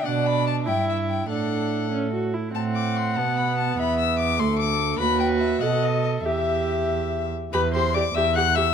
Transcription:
<<
  \new Staff \with { instrumentName = "Violin" } { \time 6/8 \key a \mixolydian \tempo 4. = 97 fis''8 b''8 a''8 g''8 e''8 g''8 | fis''4. r4. | \key e \minor a''8 d'''8 c'''8 a''8 b''8 a''8 | b''8 e'''8 d'''8 c'''8 d'''4 |
b''8 g''8 e''8 fis''8 dis''8 dis''8 | e''2~ e''8 r8 | b''8 c'''8 d'''8 e'''8 fis'''8 e'''8 | }
  \new Staff \with { instrumentName = "Violin" } { \time 6/8 \key a \mixolydian d''4. e''4. | a'2~ a'16 r8. | \key e \minor fis''2. | e''4. a'4. |
b'4. dis''4. | e''2~ e''16 r8. | b'8 c''8 d''8 e''8 fis''8 e''8 | }
  \new Staff \with { instrumentName = "Viola" } { \time 6/8 \key a \mixolydian d'4. e'4. | d'4. cis'8 fis'8 e'8 | \key e \minor c'4. b4.~ | b4. a4. |
fis'4. a'4. | g'2~ g'8 r8 | g'8 g'8 g'8 g'8 g'8 g'8 | }
  \new Staff \with { instrumentName = "Cello" } { \clef bass \time 6/8 \key a \mixolydian b,4. g,4. | a,2~ a,8 r8 | \key e \minor a,4. b,4. | e,4. d,4. |
dis,4. b,4. | e,2~ e,8 r8 | e,4. e,4. | }
>>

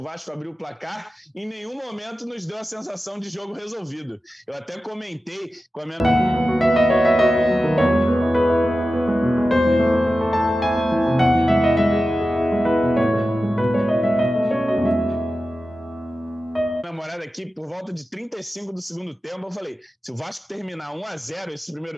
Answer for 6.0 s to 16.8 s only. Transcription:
<<
  \new Staff \with { instrumentName = "Grand piano" } { \time 3/4 \key e \major \tempo 4 = 103 fis''4 e''16 dis''16 cis''16 e''16 dis''4 | cis''4 b'4. r8 | c''4. a''8 gis''4 | fis''8 e''16 dis''16 e''4. b'8 |
cis''4 b'16 cis''16 dis''16 e''16 dis''8 cis''16 dis''16 | e''2 r8 dis''8 | }
  \new Staff \with { instrumentName = "Grand piano" } { \time 3/4 \key e \major dis,16 fis16 b16 fis'16 b16 b'16 fis'16 b'16 fis'16 b16 fis16 dis16 | e,16 gis16 b16 e'16 gis'16 e'16 b16 e'16 b16 gis16 b,16 gis16 | e,16 e16 a16 e'16 a16 a'16 e'16 a'16 e'16 a16 e16 c16 | e,16 e16 gis16 e'16 gis16 gis'16 e'16 gis'16 e'16 gis16 e16 b,16 |
a,16 gis16 e'16 gis16 b,16 gis16 e'16 gis16 b,16 a16 cis'16 fis'16 | <e, e gis e'>2. | }
>>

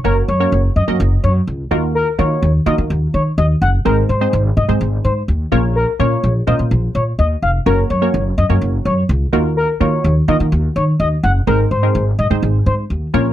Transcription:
<<
  \new Staff \with { instrumentName = "Analog synth lead" } { \time 4/4 \key ees \dorian \tempo 4 = 126 bes'8 des''8. r16 ees''16 r8. des''16 r4 r16 | bes'8 des''8. r16 ees''16 r8. des''16 r16 ees''16 r16 ges''16 r16 | bes'8 c''8. r16 ees''16 r8. c''16 r4 r16 | bes'8 des''8. r16 ees''16 r8. des''16 r16 ees''16 r16 f''16 r16 |
bes'8 des''8. r16 ees''16 r8. des''16 r4 r16 | bes'8 des''8. r16 ees''16 r8. des''16 r16 ees''16 r16 ges''16 r16 | bes'8 c''8. r16 ees''16 r8. c''16 r4 r16 | }
  \new Staff \with { instrumentName = "Synth stab" } { \time 4/4 \key ees \dorian <bes des' ges' bes' des''>8 r16 <bes des' ges' bes' des''>8. r16 <bes des' ges' bes' ees''>4. r16 <bes ees' f' ges' bes'>8~ | <bes ees' f' ges' bes'>16 r16 <bes ees' f' ges' bes'>8. r16 <bes ees' f' ges' bes'>4. r4 | <aes c' ees' aes' c''>8 r16 <aes c' ees' aes' c''>8. r16 <aes c' ees' aes' c''>4. r16 <bes des' f' bes' des''>8~ | <bes des' f' bes' des''>16 r16 <bes des' f' bes' des''>8. r16 <bes des' f' bes' c''>4. r4 |
<bes des' ges' bes' des''>8 r16 <bes des' ges' bes' des''>8. r16 <bes des' ges' bes' des''>4. r16 <bes ees' f' ges' bes'>8~ | <bes ees' f' ges' bes'>16 r16 <bes ees' f' ges' bes'>8. r16 <bes ees' f' ges' bes'>4. r4 | <aes c' ees' aes' c''>8 r16 <aes c' ees' aes' bes'>8. r16 <aes c' ees' aes' c''>4. r16 <bes des' f' bes' des''>8 | }
  \new Staff \with { instrumentName = "Upright bass" } { \clef bass \time 4/4 \key ees \dorian ges,,8 ges,8 ges,,8 ges,16 ges,16 ges,,8 ges,8 des,8 ees,8~ | ees,8 ees8 ees,8 ees16 ees16 ees,8 ees8 ees,8 ges,,8 | aes,,8 aes,8 aes,,8 aes,16 aes,16 aes,,8 aes,8 ees,8 bes,,8~ | bes,,8 bes,8 bes,,8 bes,16 bes,16 bes,,8 bes,8 ees,8 f,,8 |
ges,,8 ges,8 ges,,8 ges,16 ges,16 ges,,8 ges,8 des,8 ees,8~ | ees,8 ees8 ees,8 ees16 ees16 ees,8 ees8 ees,8 ges,,8 | aes,,8 aes,8 aes,,8 aes,16 aes,16 aes,,8 aes,8 ees,8 bes,,8 | }
>>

